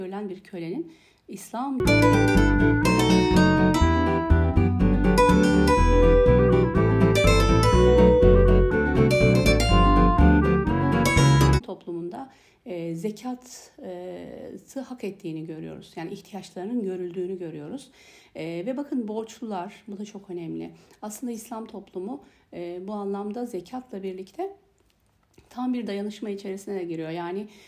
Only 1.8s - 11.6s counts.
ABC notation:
X:1
M:4/4
L:1/8
Q:"Swing" 1/4=245
K:Em
V:1 name="Steel-string acoustic guitar"
d B G G A z3 | c A F2 ^D3 E- | E6 z2 | z3 B A G2 B- |
B4- B z3 | z3 d c A2 B- | B4- B z3 | z3 d2 c d =f- |
=f4- f z3 | z3 ^c ^A2 ^G F |]
V:2 name="Clarinet"
D8 | ^D8 | E4 D C B,2 | D8 |
E2 G2 E G F E | G4 A4 | F2 ^D2 F G F2 | D2 F4 z2 |
=F4 D2 G2 | E8 |]
V:3 name="Steel-string acoustic guitar"
[D,G,DEA] [DEA] [D,G,DEA] z [D,G,DEA] z [D,G,DEA] z | [B,,F,A,^DF] [A,DF] [B,,F,A,DF] z [B,,F,A,DF] z [B,,F,A,DF] z | [E,B,DG] [B,DG] [E,B,DG] z [E,B,DG] z [E,B,DG] z | [D,F,B,DG] [B,DG] [D,F,B,DG] z [D,F,B,DG] z [D,F,B,DG] z |
[E,B,DG] [B,DG] [E,B,DG] z [E,B,DG] z [E,B,DG] z | [E,G,CEA] [CEA] [E,G,CEA] z [E,G,CEA] z [E,G,CEA] z | [B,,F,A,^DF] [A,DF] [B,,F,A,DF] z [B,,F,A,DF] z [B,,F,A,DF] z | [D,A,CFA] [CFA] [D,A,CFA] z [D,A,CFA] z [D,A,CFA] z |
[D,=F,B,DG] [B,DG] [D,F,B,DG] z [D,F,B,DG] z [D,F,B,DG] z | [^C,E,^A,^CF] [A,CF] [C,E,A,CF] z [C,E,A,CF] z [C,E,A,CF] z |]
V:4 name="Upright bass" clef=bass
A,,,4 G,,,2 A,,,2 | B,,,4 F,,,4 | E,,4 E,,2 F,,2 | G,,,4 D,,4 |
E,,,4 B,,,4 | A,,,4 G,,,2 A,,,2 | B,,,4 F,,,4 | D,,2 C,,2 B,,,2 A,,,2 |
G,,,4 D,,4 | F,,,4 ^C,,4 |]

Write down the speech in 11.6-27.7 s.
toplumunda e, zekatı hak ettiğini görüyoruz. Yani ihtiyaçlarının görüldüğünü görüyoruz. E, ve bakın borçlular, bu da çok önemli. Aslında İslam toplumu e, bu anlamda zekatla birlikte tam bir dayanışma içerisine de giriyor. Yani